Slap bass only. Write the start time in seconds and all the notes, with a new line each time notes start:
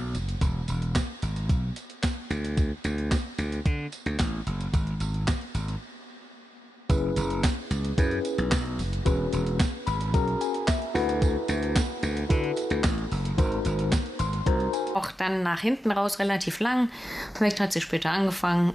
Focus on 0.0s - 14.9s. Already playing: B1
0.15 F#1
0.41 E1
0.68 E1
1.22 G#1
1.49 B1
2.30 D2
2.85 D2
3.38 D2
3.66 D3
4.06 D2
4.20 A1
4.46 F#1
4.74 G#1
5.00 G#1
5.54 G#1
6.90 F#1
7.16 F#1
7.71 C#2
7.98 F#2
8.38 B1
8.52 B1
8.79 F#1
9.06 E1
9.33 E1
9.87 G#1
10.14 B1
10.95 D2
11.49 D2
12.03 D2
12.30 D3
12.71 D2
12.84 A1
13.12 F#1
13.38 G#1
13.65 G#1
14.19 G#1
14.46 C2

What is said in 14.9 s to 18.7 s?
auch dann nach hinten raus relativ lang. Vielleicht hat sie später angefangen